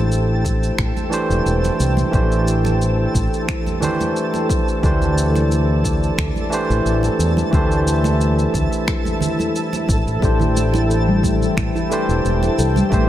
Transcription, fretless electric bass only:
Already playing: A1
0.78 A1
1.30 E1
1.46 E1
1.80 C2
2.13 A1
3.15 A1
4.83 D2
6.18 D2
6.70 A1
6.85 A1
7.19 E2
7.53 D2
8.54 D2
9.89 A1
10.07 A1
10.22 A1
11.57 A1
12.08 E1
12.25 E1
12.58 C2
12.92 A1

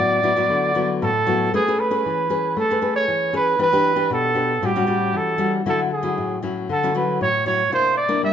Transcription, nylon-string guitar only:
Already playing: F#3 B3 E4
0.00 A2
0.23 F#3 B3 E4
0.36 F#3 B3 E4
0.50 D3
0.75 F#3 B3 E4
1.02 A2
1.27 F#3 B3 E4
1.54 A3 C#4 G#4 B4
1.68 C#4 G#4 B4
1.91 C#4 G#4 B4
2.06 E3
2.30 C#4 G#4 B4
2.56 A3
2.71 C#4 G#4 B4
2.81 C#4 G#4 B4
3.08 E3
3.33 C#4 G#4 B4
3.59 E3 D4 G4 B4
3.72 D4 G4 B4
3.96 D4 G4 B4
4.10 B2
4.35 D4 G4 B4
4.62 A2 G3 C#4 F#4
4.76 G3 C#4 F#4
4.87 G3 C#4 F#4
5.14 E3
5.38 G3 C#4 F#4
5.66 D3 F#3 C#4 E4
6.03 F#3 C#4 E4
6.18 A2
6.43 F#3 C#4 E4
6.69 D3
6.83 F#3 C#4 E4
6.95 F#3 C#4 E4
7.21 A2
7.46 F#3 C#4 E4
7.72 C3 A#3 D4 E4
8.09 A#3 D4 E4
8.23 G3

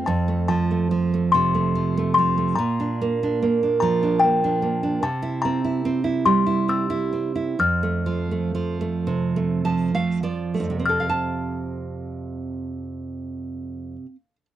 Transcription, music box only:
0.06 A5
0.48 A5
1.32 C6
2.14 C6
2.55 A#5
3.80 A#5
4.19 G5
5.03 A5
5.42 A#5
6.26 C6
6.69 E6
7.60 F6
10.86 F6

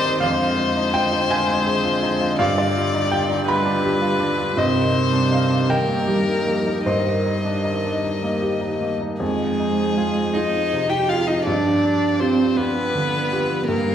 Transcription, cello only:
Already playing: D#3
0.22 D3
4.58 C3
5.70 D#3
6.09 G3
6.47 F3
6.86 D#3
9.20 G#3
10.34 D#4
10.90 G4
11.08 F4
11.28 D#4
11.45 D4
12.20 C4
12.57 B3
13.68 A#3

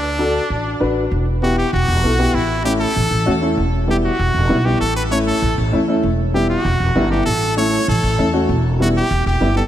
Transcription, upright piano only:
0.19 D4 F#4 A4
0.80 D4 F#4 B4
1.42 B3 E4 G4
2.03 B3 E4 A4
2.19 B3 E4 G4
2.64 A3 C#4 E4
3.26 A3 C#4 F#4
3.41 A3 C#4 E4
3.87 G3 B3 E4
4.49 G3 B3 E4
4.65 G3 B3 E4
5.11 A3 C#4 E4
5.72 A3 C#4 E4
5.88 A3 C#4 E4
6.34 G3 B3 E4
6.95 G3 B3 E4
7.11 G3 B3 E4
7.57 A3 C#4 E4
8.18 A3 C#4 E4
8.33 A3 C#4 F#4
8.80 G3 B3 E4
9.41 G3 B3 E4
9.56 G3 B3 G4

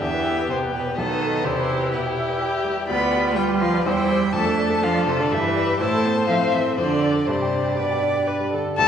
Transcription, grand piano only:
0.02 E2
0.14 B4
0.26 G4
0.38 B4
0.50 G4
0.62 B4
0.74 G4
0.86 B4
0.98 B1
1.11 B4
1.22 A4
1.35 B4
1.47 E2
1.59 B4
1.71 G4
1.83 B4
1.95 E4
2.06 G4
2.19 E4
2.30 B4
2.41 G4
2.54 E4
2.65 G3
2.77 E4
2.89 D2
3.00 D5
3.12 G4
3.24 D5
3.36 F4
3.49 G4
3.62 F4
3.74 D5
3.86 E2
3.97 C5
4.10 G4
4.22 C5
4.34 F2
4.46 A4
4.58 D5
4.70 A4
4.82 D4
4.94 D5
5.07 D4
5.19 A4
5.32 G2
5.44 B4
5.56 D5
5.67 B4
5.80 A2
5.93 A4
6.05 C5
6.17 A4
6.29 E4
6.41 C5
6.53 E4
6.66 A4
6.78 F2
6.91 A4
7.03 C5
7.15 A4
7.28 G2
7.42 G4
7.54 D4
7.66 G4
7.78 D4
7.91 G4
8.03 D4
8.16 G4
8.28 D4
8.40 G3
8.53 D3
8.66 D4
8.79 C2

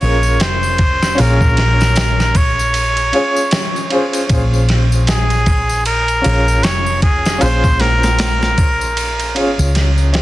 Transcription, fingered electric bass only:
0.02 A#1
0.41 F1
1.19 A#1
4.30 A#1
6.26 A#1
6.65 F1
7.42 A#1
9.36 G#1
9.59 C#2

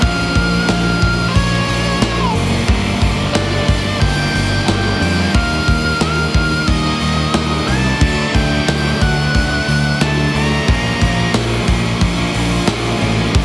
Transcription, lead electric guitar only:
0.01 F5
0.70 F5
1.28 C5
1.36 C#5
3.34 D5
4.00 G5
4.67 G5
5.35 F5
6.02 F5
6.67 D#5
7.68 A5
8.35 G5
9.02 F#5
10.02 A5
10.36 A#5

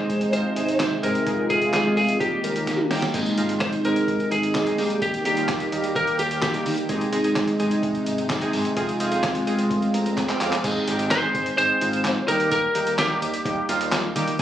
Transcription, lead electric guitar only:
Already playing: C5
0.33 C5
0.80 C5
1.03 A#4
1.50 G#4
1.73 G#4
1.97 G#4
2.20 G4
3.61 C5
3.85 A#4
4.32 G#4
5.02 G4
5.26 G4
5.96 A#4
6.19 G4
6.43 G4
11.11 C5
11.58 C5
12.28 A#4
12.52 A#4
12.99 G4

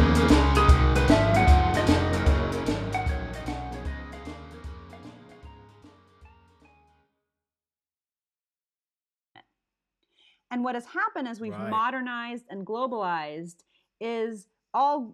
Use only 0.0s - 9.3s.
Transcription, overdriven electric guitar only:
Already playing: C#3 A#3
0.16 C#3 A#3
0.30 C#3 G#3
0.56 C#3 G#3
0.69 G#2 D#3
0.95 G#2 D#3
1.09 G#2 F3
1.36 G#2 F3
1.48 G#2 F3
1.74 G#2 F3
1.88 G#2 D#3
2.12 G#2 D#3
2.25 F#2 C#3
2.51 F#2 C#3
2.65 F#2 D#3
2.91 F#2 D#3
3.05 F#2 D#3
3.33 F#2 D#3
3.46 F#2 C#3
3.71 F#2 C#3
3.86 C#3 G#3
4.12 C#3 G#3
4.26 C#3 A#3
4.51 C#3 A#3
4.65 C#3 A#3
4.90 C#3 A#3
5.04 C#3 G#3
5.29 C#3 G#3
5.42 C#3 G#3
5.68 C#3 G#3
5.83 C#3 A#3
6.08 C#3 A#3
6.22 C#3 A#3
6.47 C#3 A#3
6.61 C#3 G#3
6.88 C#3 G#3

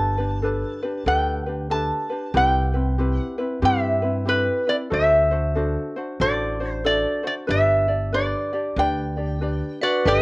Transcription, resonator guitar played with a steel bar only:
Already playing: A5
1.08 G5
1.71 A5
2.37 G5
3.18 F#5
3.65 E5
4.29 B4
4.69 D5
4.94 E5
6.21 D5
6.71 C5
6.86 D5
7.27 D5
7.50 E5
8.14 D5
8.79 G5
9.83 F#4 D5
10.07 G4 E5

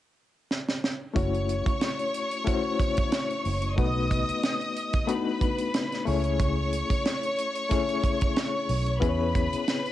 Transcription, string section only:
1.16 C#5 C#6
3.78 D#5 D#6
5.09 B4 B5
6.07 C#5 C#6
9.02 B4 B5

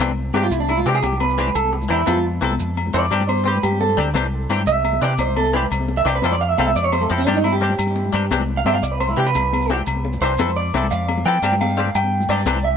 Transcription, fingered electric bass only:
0.00 C2
0.34 G2
0.51 C2
0.86 C3
1.03 C2
1.55 C2
1.90 E2
2.08 F2
2.42 C2
2.60 F2
2.94 F2
3.11 G2
3.63 G2
3.97 D2
4.14 C2
4.49 G2
4.67 C2
5.01 C3
5.18 C2
5.71 C2
6.05 C2
6.23 F2
6.58 C2
6.75 F2
7.10 F2
7.27 G2
7.79 G2
8.13 G2
8.31 C2
8.65 G2
8.82 C2
9.17 C3
9.35 C2
9.87 C2
10.21 C2
10.39 F2
10.74 C2
10.91 F2
11.26 F3
11.42 G2
11.95 G2
12.29 G2
12.46 C2

